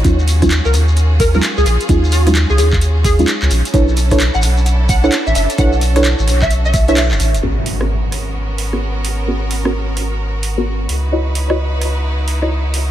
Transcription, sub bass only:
X:1
M:4/4
L:1/16
Q:"Swing 16ths" 1/4=130
K:G#m
V:1 name="Sub bass" clef=bass
D,,4- D,, C,, D,,6 z C,, A,,, z | D,,4- D,, C,, D,,6 z C,, A,,, z | B,,,4- B,,, =A,,, B,,,6 z A,,, F,,, z | B,,,4- B,,, =A,,, B,,,6- B,,, F,,, A,,, F,,, |
G,,,16- | G,,,12- G,,,2 C,,2- | C,,16 |]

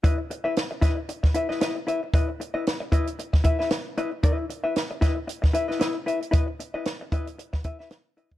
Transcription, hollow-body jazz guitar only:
X:1
M:4/4
L:1/16
Q:"Swing 16ths" 1/4=114
K:Bmix
V:1 name="Hollow-body jazz guitar"
[EBd] z2 [EBe] z2 [EBd] z3 [EBe] [EBd] [EBd] z [EBe] z | [EBd] z2 [EBd] z2 [EBd] z3 [EBe] [EBe] z2 [EBd] z | [EBd]2 z [EBe] z2 [EBd] z3 [EBe] [EBd] [EBd] z [EBe] z | [EBd] z2 [EBd] z2 [EBd] z3 [EBe] [EBe] z2 [EBd] z |]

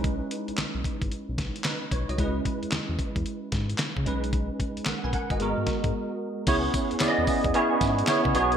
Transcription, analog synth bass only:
X:1
M:4/4
L:1/16
Q:"Swing 16ths" 1/4=112
K:C#dor
V:1 name="Analog synth bass" clef=bass
B,,,2 z B,,, B,,, B,,, z G,,, B,,, B,,,2 z3 B,,, ^B,,, | C,,2 z E,, E,, E,, z E,, z2 G,,2 z C, B,,,2- | B,,,2 z B,,, B,,, B,,, z G,,, G,,, G,, z G,, z4 | C,,2 z E,, E,, E,, z E,, z2 G,,2 z C, B,,,2 |]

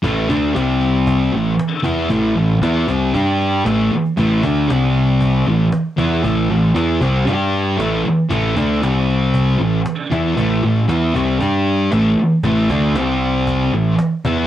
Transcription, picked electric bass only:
X:1
M:4/4
L:1/8
Q:1/4=116
K:Am
V:1 name="Picked electric bass" clef=bass
A,,, D,, C,,3 A,,, z E,, | A,,, A,,, E,, C,, G,,2 A,,, z | A,,, D,, C,,3 A,,, z E,, | A,,, A,,, E,, C,, G,,2 A,,, z |
A,,, D,, C,,3 A,,, z E,, | A,,, A,,, E,, C,, G,,2 A,,, z | A,,, D,, C,,3 A,,, z E,, |]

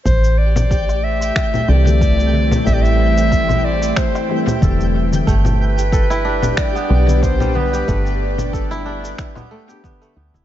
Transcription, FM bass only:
X:1
M:4/4
L:1/16
Q:"Swing 16ths" 1/4=92
K:Am
V:1 name="FM bass" clef=bass
A,,,8 z2 C,,6 | A,,,8 z4 E,,,4 | G,,,8 z2 B,,,6 | G,,,8 z6 D,, D,,, |]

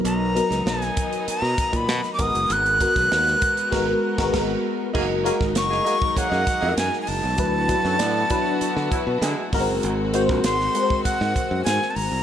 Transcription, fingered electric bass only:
X:1
M:4/4
L:1/16
Q:1/4=98
K:F#
V:1 name="Fingered electric bass" clef=bass
B,,,3 C,, B,,,2 z3 B,, z A,, B,, z G,,, F,,, | G,,,3 B,,, D,,2 z2 G,,,2 z G,,, G,,,2 z2 | F,,,3 G,,, F,,,2 z3 F,, z E,, F,, z F,,, B,,, | =D,,3 F,, =A,,2 z3 =D, z B,, D, z G,,, F,,, |
G,,,3 A,,, G,,,2 z3 G,, z F,, G,, z G,,, ^B,,, |]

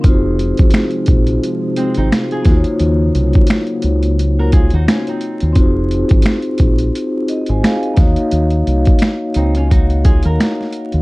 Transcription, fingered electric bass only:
X:1
M:4/4
L:1/16
Q:"Swing 16ths" 1/4=87
K:Ebdor
V:1 name="Fingered electric bass" clef=bass
F,,,3 A,,, z2 B,,,2 z3 A,,, z2 E,, z | E,,2 C,, z3 D,,4- D,, E,, z3 E,, | F,,,3 A,,, z2 B,,,2 z3 A,,, z2 E,, z | E,,2 C,, z3 D,,4- D,, E,, z3 E,, |]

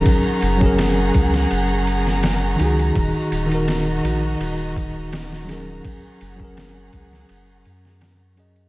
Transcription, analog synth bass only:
X:1
M:4/4
L:1/8
Q:1/4=83
K:Gb
V:1 name="Analog synth bass" clef=bass
z G,,,2 D,, G,,,3 D,, | E,,, E,,,2 B,,, E,,,4 | z G,,,2 D,, G,,, G,,3 |]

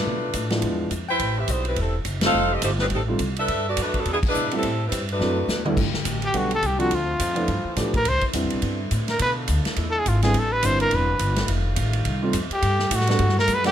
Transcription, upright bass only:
X:1
M:4/4
L:1/8
Q:"Swing" 1/4=210
K:G
V:1 name="Upright bass" clef=bass
B,,2 A,,2 E,,2 =F,,2 | A,,,2 B,,,2 E,,,2 F,,,2 | =F,,,2 G,,,2 A,,,2 C,,2 | G,,2 F,,2 E,,2 B,,2 |
A,,2 G,,2 F,,2 E,,2 | G,,, z A,,,2 B,,,2 C,,2 | D,,2 =F,,2 G,, z A,,2 | C,, z (3E,, C,, B,,, G,,2 A,,2 |
B,,2 D,, z E,,2 ^G,,,2 | A,,,2 G,,,2 E,,,2 G,,,2 | =F,,,2 A,,,2 C,,2 =F,, z | G,,2 A,,2 G,,2 F,,2 |]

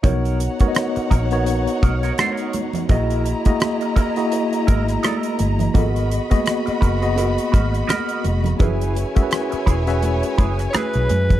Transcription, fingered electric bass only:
X:1
M:4/4
L:1/16
Q:"Swing 16ths" 1/4=84
K:B
V:1 name="Fingered electric bass" clef=bass
B,,,3 z3 A,,,4 B,,,2 z4 | A,,,3 z6 z G,,,2 z2 =G,,,2 | G,,,3 z3 F,,,4 G,,,2 z2 ^E,,,2 | F,,,3 z3 E,,,4 F,,,2 z B,,, F,,2 |]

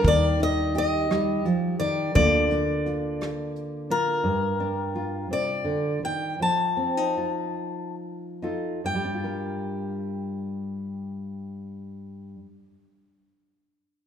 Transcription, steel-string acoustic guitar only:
X:1
M:6/8
L:1/8
Q:3/8=54
K:Gm
V:1 name="Steel-string acoustic guitar"
d e e2 z d | d4 z B- | B3 d2 g | a4 z2 |
g6- | g6 |]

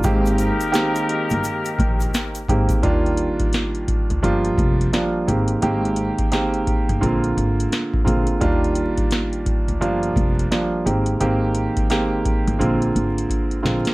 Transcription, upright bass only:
X:1
M:4/4
L:1/16
Q:"Swing 16ths" 1/4=86
K:Eb
V:1 name="Upright bass" clef=bass
A,,,3 z4 G,,, z2 B,,,2 z2 A,,, z | E,,3 z4 D,, G,,,2 F,,,2 z2 A,,,2 | A,,,3 z4 G,,, B,,,2 A,,,2 z2 B,,, z | E,,3 z4 D,, G,,,2 F,,,2 z2 A,,,2 |
A,,,3 z4 G,,, B,,,2 A,,,2 z2 B,,, z |]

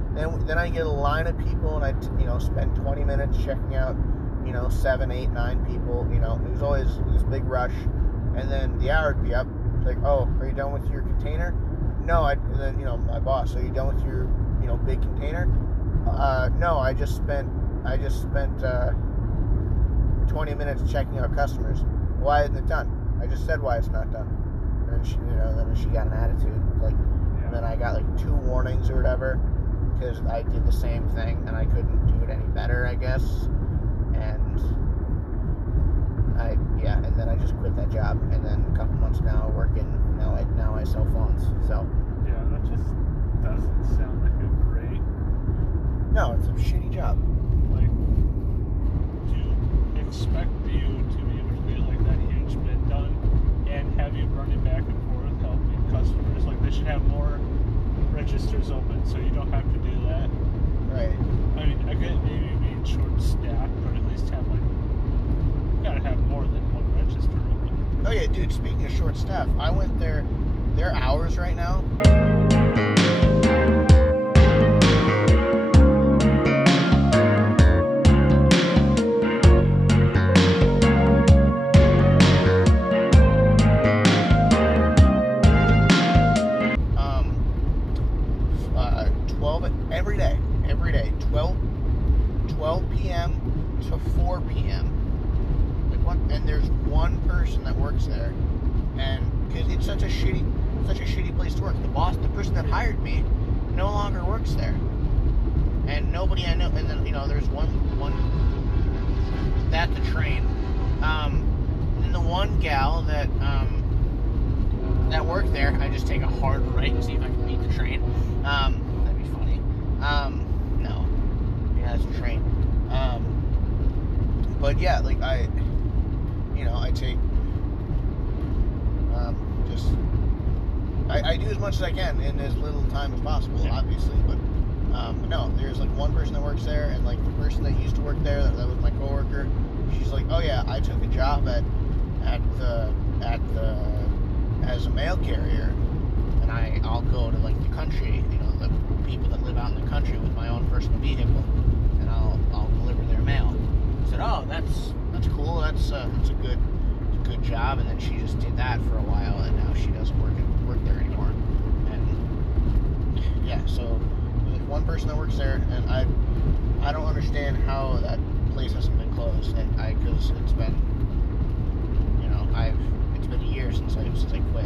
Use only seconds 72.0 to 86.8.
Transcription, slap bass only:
X:1
M:4/4
L:1/16
Q:"Swing 16ths" 1/4=65
K:Ab
V:1 name="Slap bass" clef=bass
A,,,3 A,,2 A,,, E,,2 E,, z A,,,3 A,, z2 | D,,3 D,2 D,, A,,2 F,, z D,, D,, z D,, z2 | _G,,,3 _G,,2 G,,, D,,2 D,, z G,,,3 G,, z2 | A,,,3 A,,2 A,,, E,,2 C,, z A,,, A,,, z A,,, z2 |]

